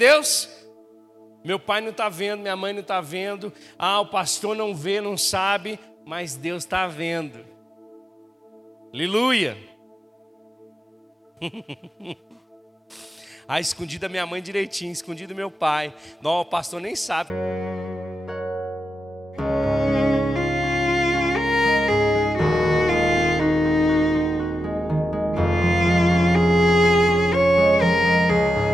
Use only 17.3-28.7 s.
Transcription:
Already playing: F#2 F#3 A#4 C#5 F#5
18.27 A#4 C#5 F#5
19.37 C#2 C#4
19.63 G#2
19.88 G#3
20.13 C#4
20.36 F4
20.63 C#4
20.88 F4
21.14 C#4
21.37 F4 A#4
21.64 G#3
21.88 G#2 G#4
22.15 G#3
22.39 D#1 D#2 F#4
22.65 D#3
22.89 G#3 F4
23.15 C4
23.39 D#4 F#4
23.65 C4
23.89 F#4
24.15 C4
24.39 F#4
24.64 G#3
24.89 D#3
25.13 G#3
25.36 F1 F2 F4
25.61 F3
25.85 G#3
26.11 C#4
26.35 F4 G#4
26.59 C#4
26.83 F4
27.08 C#4
27.32 F4 C#5
27.58 G#3
27.82 F3 A#4
28.05 G#3
28.29 C#2 G#4
28.56 G#2

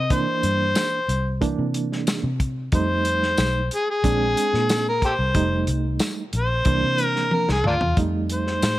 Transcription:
Already playing: C3 D#5
0.10 E3 A#3 D4 C5, kick, closed hi-hat
0.43 G2, closed hi-hat
0.75 snare, closed hi-hat, tambourine
1.08 C2, closed hi-hat
1.41 E3 A#3 D4, kick, closed hi-hat
1.59 C3
1.74 closed hi-hat
1.92 snare
2.07 snare, closed hi-hat, tambourine
2.23 C3
2.40 kick, closed hi-hat
2.72 F2 G3 A3 D#4 C5, kick, closed hi-hat
3.05 closed hi-hat
3.23 snare
3.38 B1, snare, closed hi-hat, tambourine
3.71 G#4, closed hi-hat
3.91 G#4
4.04 A#1 G#3 C4 D4, kick, closed hi-hat
4.37 closed hi-hat
4.54 A#2, snare
4.69 snare, closed hi-hat, tambourine
4.89 A#4
5.02 G4 A4 C5, kick, closed hi-hat
5.19 C2
5.35 F1 G3 A3 D#4, kick, closed hi-hat
5.67 C2, closed hi-hat
5.99 snare, closed hi-hat, tambourine
6.33 A#1 C5, closed hi-hat
6.65 C2 E3 A#3 D4, kick, closed hi-hat
6.83 C3
6.98 closed hi-hat
7.05 A#4
7.16 snare
7.31 A#4, high tom
7.49 C2 G#4, snare
7.64 D2 A#3 D4 F4, mid tom
7.81 E2, floor tom
7.97 F2 G3 A3 D#4, kick, closed hi-hat
8.30 C5, closed hi-hat
8.47 snare
8.62 A2, snare, closed hi-hat, tambourine

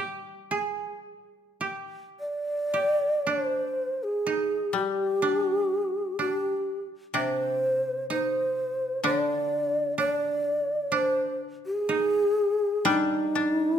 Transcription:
Already playing: G3 G4
0.51 G#4
1.61 G4
2.20 D5
2.74 G4
3.27 D4 C5
4.03 G#4
4.27 D#4
4.73 G3 G4
5.22 D4
6.19 D4 G4
7.14 C3 D4 C5
8.10 D#4 C5
9.04 D3 D4 D5
9.98 D4 D5
10.92 D4 C5
11.66 G#4
11.89 D#4
12.85 G3 D4 D#4
13.35 D4
13.62 E4

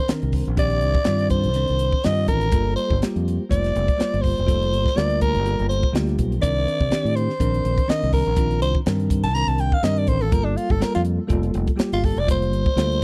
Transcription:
0.08 D#3 C4 D4 A#4, muted fingered electric bass stroke, snare, closed hi-hat
0.22 C2, closed hi-hat
0.32 kick, open hi-hat
0.45 A#1, closed hi-hat
0.56 D#3 C4 D4 G4 D5, kick, closed hi-hat
0.70 closed hi-hat
0.81 C2, closed hi-hat
0.95 kick
1.04 G2 D#3 C4 D4 F4, snare, closed hi-hat
1.19 closed hi-hat
1.30 C5, kick, closed hi-hat
1.44 C2, closed hi-hat
1.54 D#3 C4 D4 C5, closed hi-hat
1.68 C2, closed hi-hat
1.79 closed hi-hat
1.92 kick
2.04 G2 D#3 C4 D4 F4 D#5, snare, closed hi-hat
2.16 closed hi-hat
2.28 A1 A#4, kick, closed hi-hat
2.41 closed hi-hat
2.52 G1 G3 A#3 F4 A4, kick, closed hi-hat
2.76 C5, closed hi-hat
2.90 G1, kick
3.02 G3 A#3 F4 G4, snare, closed hi-hat
3.16 F2, closed hi-hat
3.28 closed hi-hat
3.49 F1 G3 A#3 F4 C5 D5, kick, closed hi-hat
3.64 snare, closed hi-hat
3.76 F1, closed hi-hat
3.88 kick, closed hi-hat
3.98 G3 A#3 F4 C5, muted fingered electric bass stroke, snare, closed hi-hat
4.14 G1, closed hi-hat
4.21 C5, kick, open hi-hat
4.38 F1, closed hi-hat
4.46 G3 A#3 F4 A4, kick, closed hi-hat
4.62 closed hi-hat
4.73 G1, closed hi-hat
4.86 kick, snare
4.95 D2 G3 A#3 F4 A#4 D5, snare, closed hi-hat
5.10 closed hi-hat
5.21 A#4, kick, closed hi-hat
5.35 G1, closed hi-hat
5.44 G3 A#3 F4 A4, closed hi-hat
5.59 G1, closed hi-hat
5.69 C5, closed hi-hat
5.83 kick
5.93 D2 G3 A#3 F4 G4, snare, closed hi-hat
6.07 snare, closed hi-hat
6.19 B1, kick, closed hi-hat
6.32 closed hi-hat
6.41 C2 D#3 C4 D4 A#4 D5, kick, closed hi-hat
6.68 closed hi-hat
6.80 C2, kick
6.90 D#3 C4 D4 G4, snare, closed hi-hat
7.05 A2, closed hi-hat
7.16 C5, closed hi-hat
7.30 snare
7.40 A#1 D#3 C4 D4 A#4, kick, closed hi-hat
7.54 closed hi-hat
7.65 A#1, closed hi-hat
7.78 kick, closed hi-hat
7.88 D#3 C4 D4 A#4 D#5, muted fingered electric bass stroke, snare, closed hi-hat
8.03 C2, snare, closed hi-hat
8.12 A#4, kick, open hi-hat
8.25 A#1, closed hi-hat
8.36 D#3 C4 D4 F4, kick, closed hi-hat
8.51 closed hi-hat
8.62 C2 C5, closed hi-hat
8.75 kick
8.86 G2 D#3 C4 D4 A#4, snare, closed hi-hat
9.00 closed hi-hat
9.10 kick, closed hi-hat
9.23 C2 A5, closed hi-hat
9.34 D#3 C4 D4 A#4 A#5, closed hi-hat
9.47 C2 A5, closed hi-hat
9.58 G5, closed hi-hat
9.72 F5, kick
9.83 G2 D#3 C4 D4 A#4 D#5, snare, closed hi-hat
9.96 D5, closed hi-hat
10.07 A1 C5, kick, closed hi-hat
10.21 A4, closed hi-hat
10.31 G1 G3 A#3 F4 A4 A#4, kick, closed hi-hat
10.44 D4
10.56 F4, closed hi-hat
10.70 G1 A4, kick
10.80 G3 A#3 F4 A4 A#4, snare, closed hi-hat
10.94 F2 F4, closed hi-hat
11.05 closed hi-hat
11.28 F1 G3 A#3 F4 A4, kick, closed hi-hat
11.43 closed hi-hat
11.54 F1, closed hi-hat
11.67 kick, closed hi-hat
11.76 G3 A#3 F4 G4, muted fingered electric bass stroke, snare, closed hi-hat
11.92 G1 F4, closed hi-hat
12.04 A4, kick, open hi-hat
12.17 F1 D5, closed hi-hat
12.27 G3 A#3 F4 C5, kick, closed hi-hat
12.42 closed hi-hat
12.52 G1, closed hi-hat
12.66 kick
12.76 D2 G3 A#3 F4 A4, snare, closed hi-hat
12.92 closed hi-hat

